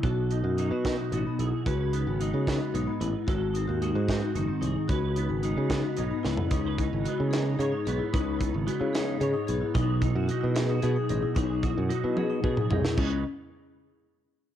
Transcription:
<<
  \new Staff \with { instrumentName = "Vibraphone" } { \time 6/8 \key cis \minor \tempo 4. = 74 fis'8 dis'16 fis'16 dis'16 fis'16 dis'16 fis'16 dis'16 b16 e'8 | fis'8 dis'16 fis'16 dis'16 fis'16 dis'16 fis'16 dis'16 b16 e'8 | fis'8 dis'16 fis'16 dis'16 fis'16 dis'16 fis'16 dis'16 bis16 dis'8 | fis'8 dis'16 fis'16 dis'16 fis'16 dis'16 fis'16 dis'16 b16 e'8 |
dis'8 e'8 fis'16 e'16 gis'16 dis'16 gis'16 dis'16 gis'16 e'16 | dis'8 e'8 fis'16 e'16 gis'16 dis'16 gis'16 dis'16 gis'16 e'16 | dis'8 e'8 fis'16 e'16 gis'16 dis'16 gis'16 dis'16 gis'16 e'16 | dis'8 e'8 fis'16 e'16 gis'16 dis'16 gis'16 dis'16 gis'16 e'16 |
cis'8 r2 r8 | }
  \new Staff \with { instrumentName = "Clean electric guitar" } { \time 6/8 \key cis \minor << { a'8 dis'8 dis'16 fis'16 dis'8 fis'8 gis'8 | b'8 b8 dis'8 b8 dis'8 b'8 | a'8 bis8 fis'8 bis8 fis'8 gis'8 | b'8 b8 dis'8 b8 dis'8 b'8 |
gis'16 b'16 dis'8 b8 dis'8 cis''8 b8 | b'8 dis'8 b8 dis'8 cis''8 b8 | gis'8 dis'16 fis'16 dis'8 dis'16 fis'16 gis'8 dis'8 | gis'8 fis'8 dis'8 fis'8 gis'8 dis'8 |
<gis b dis' b'>8 r2 r8 | } \\ { b,4 fis4 b,4 | cis4 gis4 gis,4 | gis,4 gis4 dis4 | cis4 gis4 gis,4 |
cis4 gis4 gis,4 | cis4 gis4 gis,4 | b,4 fis4 b,4 | b,4 fis4 b,4 |
cis8 r2 r8 | } >> }
  \new Staff \with { instrumentName = "Fingered electric bass" } { \clef bass \time 6/8 \key cis \minor b,,8. fis,8 b,8 r16 a,,16 r16 b,,16 r16 | cis,8. gis,,8 cis8 r16 b,,16 r16 a,,16 r16 | gis,,8. dis,8 gis,8 r16 fis,,16 r16 bis,,16 r16 | cis,8. gis,,8 cis8 r16 b,,16 r16 cis,16 r16 |
cis,8. gis,,16 r16 cis8. cis16 r16 b,,16 r16 | cis,8. gis,,16 r16 cis8. cis16 r16 b,,16 r16 | b,,8. fis,16 r16 b,8. b,16 r16 a,,16 r16 | b,,8. fis,16 r16 b,8. b,16 r16 bis,,16 r16 |
cis,8 r2 r8 | }
  \new DrumStaff \with { instrumentName = "Drums" } \drummode { \time 6/8 <hh bd>8 hh8 hh8 <hh bd sn>8 hh8 hh8 | <hh bd>8 hh8 hh8 <hh bd sn>8 hh8 hh8 | <hh bd>8 hh8 hh8 <hh bd sn>8 hh8 hh8 | <hh bd>8 hh8 hh8 <hh bd sn>8 hh8 sn16 tomfh16 |
<hh bd>8 <hh bd>8 hh8 <hh sn>8 hh8 hh8 | <hh bd>8 <hh bd>8 hh8 <hh sn>8 hh8 hh8 | <hh bd>8 <hh bd>8 hh8 <hh sn>8 hh8 hh8 | <hh bd>8 <hh bd>8 hh8 tommh8 bd16 toml16 tomfh16 sn16 |
<cymc bd>4. r4. | }
>>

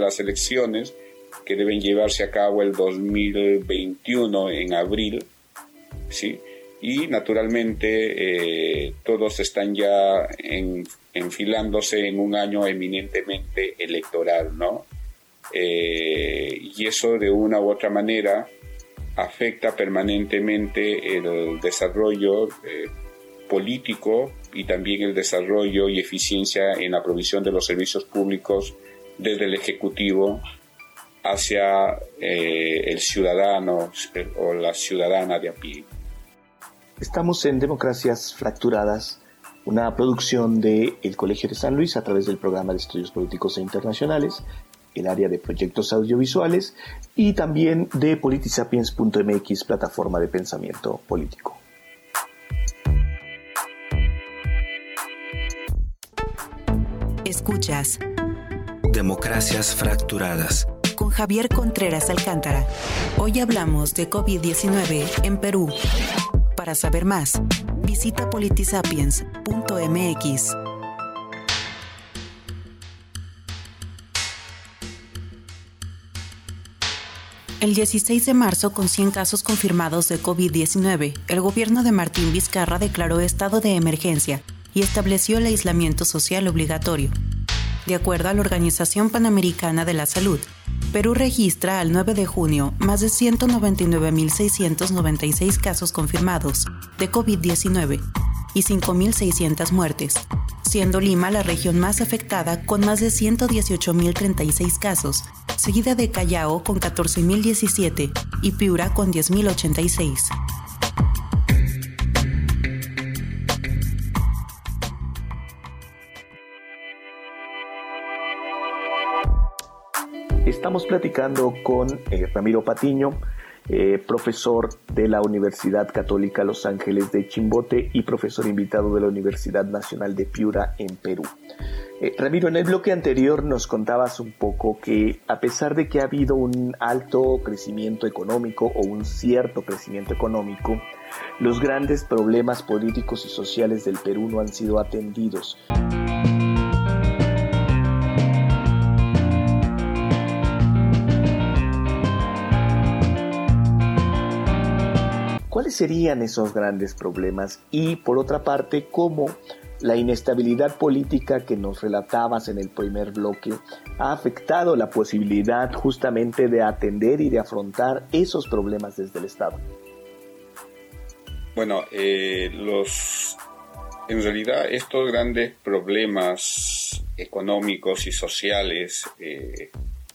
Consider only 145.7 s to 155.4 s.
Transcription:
<<
  \new Staff \with { instrumentName = "Clean electric guitar" } { \time 12/8 \key bes \mixolydian \tempo 4. = 124 << { r4 f'4 f'8 bes'8 r4 ees'8 d'8 ees'8 bes'8 | r4 ees'8 bes8 ees'8 bes'8 r4 f'8 d'8 f'4 | r4 f'8 d'8 f'8 bes'8 r4. d'8 ees'8 bes'8 | r4 ees'8 c''8 bes8 ees'8 <f d' f' aes'>4 f'4 d'8 f'8 |
r4 f'8 c''8 d'8 f'8 <g d' ees' g'>4 ees'8 g'8 d'8 ees'8 | } \\ { <bes, f>8 f2~ f8 r8 g2~ g8 | c8 g2~ g8 bes,2. | bes,8 f2~ f8 bes,8 g2~ g8 | c4 g4 g,4 bes,4 f2 |
bes,4 f4 bes,4 bes,4 g4 bes,4 | } >> }
  \new Staff \with { instrumentName = "Fingered electric bass" } { \clef bass \time 12/8 \key bes \mixolydian bes,,4. bes,4. bes,,4. bes,,4 bes,,8 | c,4. c4. bes,,4. f,4 bes,,8 | bes,,4. bes,4. bes,,4. bes,,4 bes,,8 | c,4. g,8 r4 bes,,4. f,8 r4 |
bes,,4. f,8 r4 bes,,4. bes,,8 r4 | }
  \new DrumStaff \with { instrumentName = "Drums" } \drummode { \time 12/8 <hh bd>8 hh8 hh8 <hh sn>8 hh8 <hh bd sn>8 <hh bd>8 hh8 <hh bd>8 <hh sn>8 hh8 hh8 | <hh bd>8 hh8 hh8 <hh sn>8 hh8 <hh bd>8 <hh bd>8 hh8 <hh bd>8 <hh sn>8 hh8 hh8 | <hh bd>8 hh8 hh8 <hh sn>8 hh8 <hh bd sn>8 <bd sn>4 sn8 sn8 sn4 | <hh bd>8 hh8 hh8 <hh sn>8 <hh bd>8 hh8 <hh bd>8 hh8 <hh bd>8 <hh sn>8 hh8 hh8 |
<hh bd>8 hh8 hh8 <hh sn>8 <hh bd>8 hh8 <hh bd>8 hh8 hh8 <hh sn>8 hh8 hh8 | }
>>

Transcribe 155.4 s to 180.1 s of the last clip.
¿Cuáles serían esos grandes problemas? Y por otra parte, ¿cómo la inestabilidad política que nos relatabas en el primer bloque ha afectado la posibilidad justamente de atender y de afrontar esos problemas desde el Estado. Bueno, eh, los, en realidad estos grandes problemas económicos y sociales, eh,